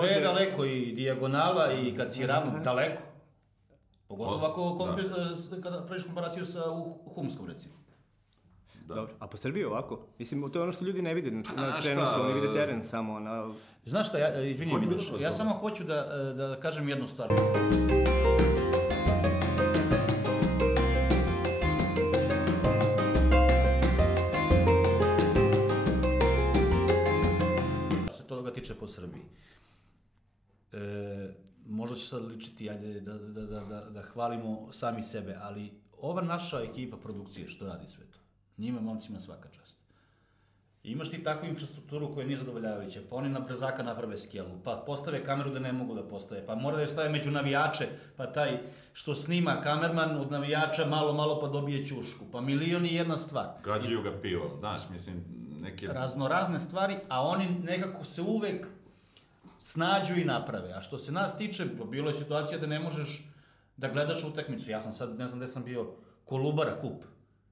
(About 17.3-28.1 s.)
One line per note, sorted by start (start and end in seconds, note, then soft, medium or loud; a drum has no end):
17.30 17.67 G#2 loud
17.30 17.56 A#4 medium
17.30 17.53 C5 medium
17.37 muted steel-string acoustic guitar stroke medium
17.37 high bongo medium
17.37 high conga soft
17.37 low conga medium
17.37 maracas medium
17.54 17.71 G3 medium
17.54 17.70 C4 medium
17.54 17.87 D#4 medium
17.54 17.71 D#4 medium
17.54 17.70 G#4 medium
17.54 17.86 G#4 medium
17.54 high bongo soft
17.54 high conga soft
17.54 maracas soft
17.70 18.50 C2 loud
17.70 18.05 C4 medium
17.70 18.05 D#4 medium
17.70 18.05 G#4 medium
17.70 high bongo soft
17.70 low bongo medium
17.70 high conga medium
17.70 maracas medium
17.88 18.21 G4 medium
17.88 18.05 C5 medium
17.88 high bongo soft
17.88 high conga soft
17.88 maracas soft
18.05 18.39 C3 medium
18.05 18.38 F3 medium
18.05 18.38 A#3 medium
18.05 18.38 C4 medium
18.05 18.39 C4 medium
18.05 18.39 F4 medium
18.05 high bongo medium
18.05 high conga soft
18.05 maracas medium
18.22 18.55 A#4 medium
18.22 high bongo soft
18.22 high conga soft
18.22 maracas soft
18.39 18.55 F3 medium
18.39 18.56 A#3 medium
18.39 18.55 C4 medium
18.39 18.55 F4 medium
18.39 18.72 G4 medium
18.39 high bongo medium
18.39 high conga loud
18.39 maracas medium
18.56 18.87 F2 loud
18.56 18.73 F3 medium
18.56 18.73 A#3 medium
18.56 18.72 C4 medium
18.56 18.73 F4 medium
18.56 high conga soft
18.56 maracas soft
18.73 18.89 C5 medium
18.73 muted steel-string acoustic guitar stroke medium
18.73 high bongo medium
18.73 high conga soft
18.73 maracas medium
18.89 19.05 D#2 medium
18.89 19.05 D#3 medium
18.89 19.05 G#3 medium
18.89 19.06 C4 medium
18.89 19.06 F4 medium
18.89 19.23 F4 medium
18.89 high bongo soft
18.89 high conga soft
18.89 maracas soft
19.06 19.86 F2 medium
19.06 19.40 D#3 medium
19.06 19.40 G#3 medium
19.06 19.40 C4 medium
19.06 19.41 F4 medium
19.06 19.23 D#5 loud
19.06 high bongo soft
19.06 low bongo medium
19.06 high conga medium
19.06 maracas medium
19.24 19.59 C#5 loud
19.24 19.57 D#5 medium
19.24 high bongo soft
19.24 high conga medium
19.24 maracas soft
19.41 19.74 C3 medium
19.41 19.73 D#3 medium
19.41 19.73 G#3 medium
19.41 19.74 C4 medium
19.41 19.74 F4 medium
19.41 high bongo medium
19.41 high conga soft
19.41 maracas medium
19.57 19.91 D#4 medium
19.57 19.76 C5 medium
19.57 high bongo soft
19.57 high conga soft
19.57 maracas soft
19.74 19.91 D#3 medium
19.74 19.90 G#3 medium
19.74 19.90 C4 medium
19.74 19.89 F4 medium
19.74 19.92 D#5 loud
19.74 high bongo medium
19.74 high conga loud
19.74 maracas medium
19.90 20.39 G#2 loud
19.90 20.07 D#3 medium
19.90 20.08 G#3 medium
19.90 20.07 C4 medium
19.90 20.08 F4 medium
19.90 20.27 C#5 medium
19.90 20.25 D#5 medium
19.90 high conga soft
19.90 low conga medium
19.90 maracas soft
20.08 muted steel-string acoustic guitar stroke medium
20.08 high bongo medium
20.08 high conga soft
20.08 low conga medium
20.08 maracas medium
20.24 20.42 G3 medium
20.24 20.41 C4 medium
20.24 20.41 D#4 medium
20.24 20.59 D#4 medium
20.24 20.42 G#4 medium
20.24 20.58 C5 medium
20.24 high bongo soft
20.24 high conga soft
20.24 maracas soft
20.42 21.22 C2 loud
20.42 20.76 C4 medium
20.42 20.76 D#4 medium
20.42 20.76 G#4 medium
20.42 high bongo soft
20.42 low bongo medium
20.42 high conga medium
20.42 maracas medium
20.59 20.92 A#4 medium
20.59 20.76 C5 medium
20.59 high bongo soft
20.59 high conga soft
20.59 maracas soft
20.76 21.10 C3 medium
20.76 21.09 F3 medium
20.76 21.10 A#3 medium
20.76 21.10 C4 medium
20.76 21.11 F4 medium
20.76 high bongo medium
20.76 high conga soft
20.76 maracas medium
20.94 21.26 C5 medium
20.94 high bongo soft
20.94 high conga soft
20.94 maracas soft
21.10 21.27 F3 soft
21.10 21.26 A#3 medium
21.10 21.26 C4 medium
21.10 21.26 F4 medium
21.10 21.44 G4 medium
21.10 high bongo medium
21.10 high conga loud
21.10 maracas medium
21.27 21.59 F2 medium
21.27 21.44 F3 medium
21.27 21.44 A#3 medium
21.27 21.44 C4 medium
21.27 21.44 F4 medium
21.27 high conga soft
21.27 maracas soft
21.45 21.61 C5 medium
21.45 muted steel-string acoustic guitar stroke medium
21.45 high bongo medium
21.45 high conga soft
21.45 maracas medium
21.61 21.78 D#2 medium
21.61 21.78 D#3 medium
21.61 21.78 G#3 medium
21.61 21.78 C4 medium
21.61 21.78 F4 medium
21.61 21.95 F4 medium
21.61 high bongo soft
21.61 high conga soft
21.61 maracas soft
21.78 22.58 F2 medium
21.78 22.12 D#3 medium
21.78 22.12 G#3 medium
21.78 22.12 C4 medium
21.78 22.13 F4 medium
21.78 high bongo soft
21.78 low bongo medium
21.78 high conga medium
21.78 maracas medium
21.96 22.14 A#4 medium
21.96 22.29 C5 medium
21.96 high bongo soft
21.96 maracas soft
22.13 22.46 C3 medium
22.13 22.46 D#3 medium
22.13 22.46 G#3 medium
22.13 22.47 C4 medium
22.13 22.47 F4 medium
22.13 22.29 C5 medium
22.13 high bongo medium
22.13 high conga soft
22.13 maracas medium
22.30 22.63 D#4 medium
22.30 22.63 C#5 medium
22.30 high bongo soft
22.30 high conga soft
22.30 maracas soft
22.47 22.63 D#3 medium
22.47 22.64 G#3 medium
22.47 22.64 C4 medium
22.47 22.64 F4 medium
22.47 high bongo medium
22.47 high conga medium
22.47 maracas medium
22.63 23.11 G#2 loud
22.63 22.81 D#3 medium
22.63 22.81 G#3 medium
22.63 22.81 C4 medium
22.63 22.81 F4 medium
22.63 22.97 C5 medium
22.63 23.31 D#5 medium
22.63 high conga soft
22.63 low conga medium
22.63 maracas soft
22.81 muted steel-string acoustic guitar stroke medium
22.81 high bongo medium
22.81 high conga soft
22.81 low conga medium
22.81 maracas medium
22.98 23.15 G3 medium
22.98 23.15 C4 medium
22.98 23.31 D#4 medium
22.98 23.15 D#4 medium
22.98 23.14 G#4 medium
22.98 high bongo soft
22.98 high conga soft
22.98 maracas soft
23.15 23.94 C2 loud
23.15 23.48 C4 medium
23.15 23.49 D#4 medium
23.15 23.49 G#4 medium
23.15 high bongo soft
23.15 low bongo medium
23.15 high conga medium
23.15 maracas medium
23.31 23.48 C5 medium
23.31 23.63 F5 loud
23.31 high bongo soft
23.31 high conga soft
23.31 maracas soft
23.48 23.82 C3 medium
23.48 23.81 F3 medium
23.48 23.81 A#3 medium
23.48 23.82 C4 medium
23.48 23.82 F4 medium
23.48 high bongo medium
23.48 high conga soft
23.48 maracas medium
23.64 23.97 C5 loud
23.64 high bongo soft
23.64 high conga soft
23.64 maracas soft
23.82 23.98 F3 medium
23.82 23.99 A#3 soft
23.82 23.98 C4 medium
23.82 23.98 F4 medium
23.82 24.16 G4 medium
23.82 high bongo medium
23.82 high conga loud
23.82 maracas medium
23.99 24.31 F2 loud
23.99 24.16 F3 medium
23.99 24.16 A#3 medium
23.99 24.16 C4 medium
23.99 24.16 F4 medium
23.99 24.50 D#5 loud
23.99 high conga soft
23.99 maracas soft
24.16 24.33 C5 medium
24.16 muted steel-string acoustic guitar stroke medium
24.16 high bongo medium
24.16 high conga soft
24.16 maracas medium
24.32 24.49 D#2 medium
24.32 24.49 D#3 medium
24.32 24.50 G#3 medium
24.32 24.50 C4 medium
24.32 24.49 F4 medium
24.32 24.67 F4 medium
24.32 high bongo soft
24.32 high conga soft
24.32 maracas soft
24.50 25.30 F2 medium
24.50 24.84 D#3 medium
24.50 24.84 G#3 medium
24.50 24.84 C4 medium
24.50 24.85 F4 medium
24.50 24.66 C5 medium
24.50 high bongo soft
24.50 low bongo medium
24.50 high conga medium
24.50 maracas medium
24.67 25.00 A#4 loud
24.67 25.01 C5 medium
24.67 high bongo soft
24.67 maracas soft
24.84 25.18 C3 medium
24.84 25.17 D#3 medium
24.84 25.18 G#3 medium
24.84 25.18 C4 medium
24.84 25.19 F4 medium
24.84 high bongo medium
24.84 high conga soft
24.84 maracas medium
25.00 25.35 D#4 medium
25.00 25.35 G#4 medium
25.00 high bongo soft
25.00 high conga soft
25.00 maracas soft
25.18 25.35 D#3 soft
25.18 25.35 G#3 medium
25.18 25.35 C4 medium
25.18 25.34 F4 medium
25.18 high bongo medium
25.18 high conga medium
25.18 maracas medium
25.35 25.83 G#2 medium
25.35 25.51 D#3 medium
25.35 25.52 G#3 medium
25.35 25.52 C4 medium
25.35 25.52 F4 medium
25.35 26.17 G4 medium
25.35 25.69 C5 medium
25.35 high conga soft
25.35 low conga medium
25.35 maracas soft
25.53 muted steel-string acoustic guitar stroke medium
25.53 high bongo medium
25.53 high conga soft
25.53 low conga medium
25.53 maracas medium
25.69 25.87 G3 medium
25.69 25.87 C4 medium
25.69 26.03 D#4 medium
25.69 25.86 D#4 medium
25.69 25.86 G#4 medium
25.69 high bongo soft
25.69 high conga soft
25.69 maracas soft
25.86 26.66 C2 medium
25.86 26.21 C4 medium
25.86 26.21 D#4 medium
25.86 high bongo soft
25.86 low bongo medium
25.86 high conga medium
25.86 maracas medium
26.03 26.20 C5 medium
26.03 high bongo soft
26.03 high conga soft
26.03 maracas soft
26.20 26.54 C3 medium
26.20 26.55 F3 medium
26.20 26.55 A#3 medium
26.20 26.54 C4 medium
26.20 26.55 C4 medium
26.20 26.55 F4 medium
26.20 26.36 A#4 medium
26.20 high bongo medium
26.20 high conga soft
26.20 maracas medium
26.38 26.55 G#4 medium
26.38 high bongo soft
26.38 high conga soft
26.38 maracas soft
26.54 26.72 F3 soft
26.54 26.72 A#3 medium
26.54 26.72 C4 soft
26.54 26.71 F4 medium
26.54 26.87 G4 medium
26.54 26.71 G4 medium
26.54 high bongo medium
26.54 high conga medium
26.54 maracas medium
26.71 27.19 F2 loud
26.71 26.89 F3 medium
26.71 26.89 A#3 medium
26.71 26.88 C4 medium
26.71 26.88 F4 medium
26.71 26.88 A#4 medium
26.71 high conga soft
26.71 maracas soft
26.88 27.36 G#4 medium
26.88 27.05 C5 medium
26.88 muted steel-string acoustic guitar stroke medium
26.88 high bongo medium
26.88 high conga soft
26.88 maracas medium
27.06 27.22 D#3 medium
27.06 27.23 G#3 medium
27.06 27.22 C4 medium
27.06 27.39 F4 medium
27.06 27.22 F4 medium
27.06 high bongo soft
27.06 high conga soft
27.06 maracas soft
27.22 28.02 F2 medium
27.22 27.56 D#3 medium
27.22 27.56 G#3 medium
27.22 27.56 C4 medium
27.22 27.57 F4 medium
27.22 high bongo soft
27.22 low bongo medium
27.22 high conga medium
27.22 maracas medium
27.39 27.57 C5 medium
27.39 high bongo soft
27.39 high conga medium
27.39 maracas soft
27.56 27.90 C3 medium
27.56 27.89 D#3 medium
27.56 27.90 G#3 medium
27.56 27.90 C4 medium
27.56 27.91 F4 medium
27.56 high bongo medium
27.56 high conga soft
27.73 high bongo soft
27.73 high conga soft
27.91 28.07 D#3 soft
27.91 28.07 G#3 soft
27.91 28.08 C4 medium
27.91 28.07 F4 medium
27.91 high bongo medium
27.91 high conga medium